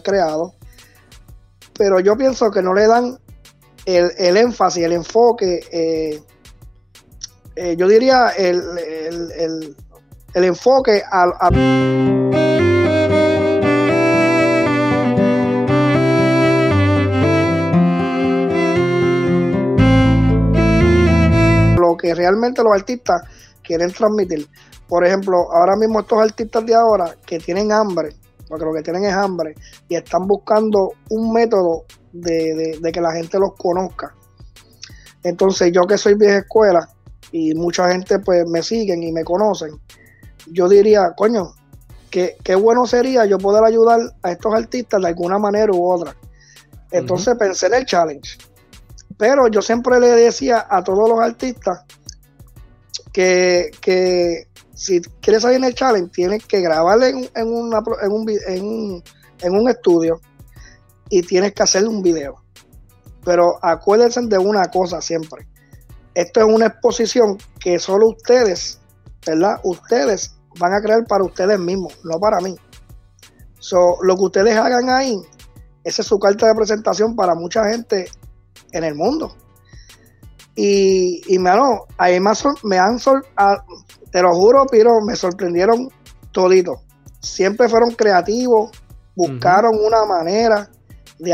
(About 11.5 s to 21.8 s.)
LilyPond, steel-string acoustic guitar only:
\new Staff \with { instrumentName = "Steel-string acoustic guitar" } { \time 4/4 \key c \major \tempo 4 = 117 << { <c' g'>8 ees'4 g'4 c'8 ees'8 g'8 | b8 d'4 d'4 b8 d'8 b'8 | c'8 c'4 c'4 c'4. | f'8 g'4 c'4 c'4. |
c'8 e'4 c'4 c'4. | } \\ { c4 g4 g,4 g4 | b,4 g4 b,4 g4 | c4 g4 g,4 d8 e8 | f4 c'8 r8 c4 f8 g8 |
a,4 a4 e4 b,8 a,8 | } >> }